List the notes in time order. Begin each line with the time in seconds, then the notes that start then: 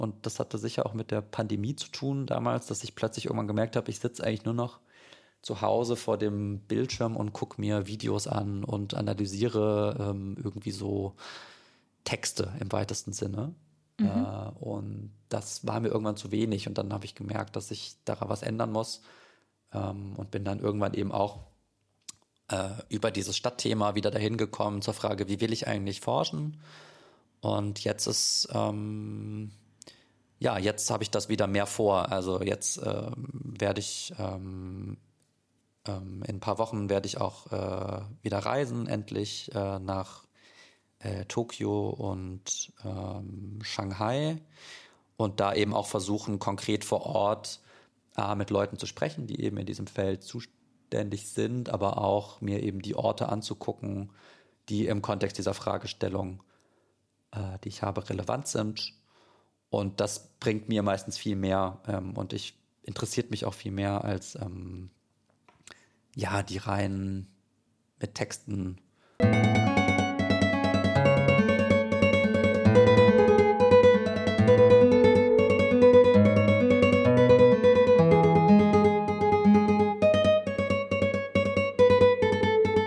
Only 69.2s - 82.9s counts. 69.22 A2
69.33 F#5
69.43 F#5
69.55 F#5
69.67 C#4
69.77 F#5
69.88 F#5
69.98 F#5
70.19 E5
70.30 E5
70.42 E5
70.53 C#4
70.64 E5
70.74 E5
70.84 E5
70.95 C#3
71.05 C#5
71.17 C#5
71.28 C#5
71.38 A3
71.49 C#5
71.59 C#5
71.70 C#5
71.92 C#5
72.02 C#5
72.13 C#5
72.24 A3
72.34 C#5
72.44 C#5
72.54 C#5
72.65 A2
72.75 B4
72.87 B4
72.97 B4
73.08 A3
73.18 G#4
73.28 G#4
73.38 G#4
73.60 B4
73.71 B4
73.83 B4
73.94 A3
74.06 E5
74.16 E5
74.27 E5
74.38 A2
74.47 B4
74.58 B4
74.70 B4
74.81 B3
74.91 A4
75.04 A4
75.15 A4
75.38 C#5
75.50 C#5
75.59 C#5
75.71 B3
75.82 B4
75.93 B4
76.04 B4
76.14 G#2
76.25 C#5
76.36 C#5
76.48 C#5
76.60 B3
76.70 C#5
76.82 C#5
76.92 C#5
77.05 B2
77.17 B4
77.29 B4
77.39 B4
77.52 A3
77.64 B4
77.75 B4
77.87 B4
77.98 E3
78.11 G#4
78.23 G#4
78.35 G#4
78.48 G#3
78.59 G#4
78.73 G#4
78.84 G#4
79.08 G#4
79.21 G#4
79.32 G#4
79.44 G#3
79.54 G#4
79.68 G#4
79.79 G#4
80.02 D#5
80.14 D#5
80.24 D#5
80.47 C#5
80.58 C#5
80.70 C#5
80.91 C#5
81.02 C#5
81.14 C#5
81.35 C#5
81.45 C#5
81.57 C#5
81.79 B4
81.90 B4
82.01 B4
82.22 A4
82.32 A4
82.43 A4
82.65 A4
82.76 A4